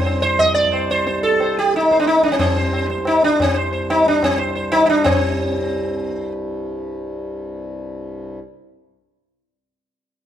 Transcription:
Already playing: C2 G2 C4
0.04 C5, tabla na
0.22 C5, tabla te
0.39 D#5, tabla na, tabla ge
0.54 D5, tabla te
0.64 tabla ge
0.72 C5, tabla na
0.90 C5, tabla te
1.07 C5, tabla te
1.15 tabla te
1.23 A4, tabla ke
1.32 tabla te
1.40 C5, tabla na
1.57 G4, tabla te
1.74 D#4, tabla te
1.83 tabla te
1.91 C5, tabla ke
1.99 D4, tabla te
2.07 D#4, tabla te
2.15 tabla te
2.23 D4, tabla ke
2.28 C4 D4, tabla te
2.39 C4, tabla na, tabla ge
2.56 C5, tabla ge
2.73 C5, tabla na
2.90 C5, tabla ke
2.98 tabla te
3.05 D#4, tabla na
3.23 D4, tabla te
3.40 C4, tabla na, tabla ge
3.56 C5
3.73 C5
3.90 D#4, tabla na
4.06 D4, tabla te
4.23 C4, tabla na, tabla ge
4.38 C5
4.55 C5
4.72 D#4, tabla na
4.86 D4 D#4, tabla te
5.04 C2 G2 C4, tabla na, tabla ge

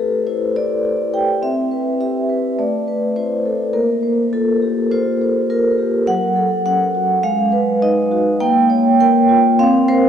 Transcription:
Already playing: A3 E4 G4 A4 B4
0.27 E4 C5
0.56 A4 D5
0.85 E4
1.14 G4 G5
1.42 C4 E5
1.71 B4
2.00 G4 E5
2.30 B4
2.59 A3 D5
2.88 B4
3.16 E4 C5
3.46 A4
3.73 A#3 A#4
4.03 C5
4.33 F4 A4
4.62 G4
4.92 F4 C5
5.21 C5
5.50 F4 A#4
5.78 G4
6.07 F#3 F#5
6.36 A4
6.66 C#4 F#5
6.95 F#4
7.23 G#3 F5
7.52 B4
7.82 D#4 D#5
8.11 F#4
8.40 A#3 G5
8.70 C#5
9.00 A#4 G5
9.29 F4
9.59 C4 F5
9.88 A#4 C5

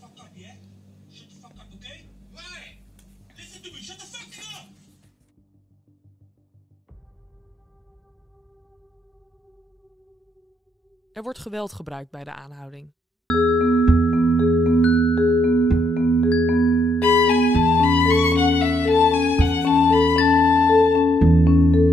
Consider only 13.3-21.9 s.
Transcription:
Already playing: E2 E6 G#6
13.34 G#4
13.61 B3
13.87 E2
14.13 B3
14.39 G#4
14.66 B3
14.84 F#6
15.18 G#4
15.44 B3
15.70 E2
15.97 B3
16.23 G#4
16.32 G#6
16.49 B3
17.02 G#4 B5
17.28 B3 G#5
17.54 E2 A5
17.80 C#4 B5
18.06 A4
18.10 C#6
18.32 C#4
18.37 F#5
18.61 E5
18.85 A4 A5
19.11 C#4 G#5
19.38 E2 F#5
19.65 C#4 A5
19.90 A4 B5
20.16 C#4 A5 A6
20.69 A4
20.95 C#4
21.21 E2
21.47 C#4
21.74 A4

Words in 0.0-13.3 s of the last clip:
Yeah? Shut the fuck up, okay? Why? Listen to me. Shut the fuck up. Er wordt geweld gebruikt bij de aanhouding.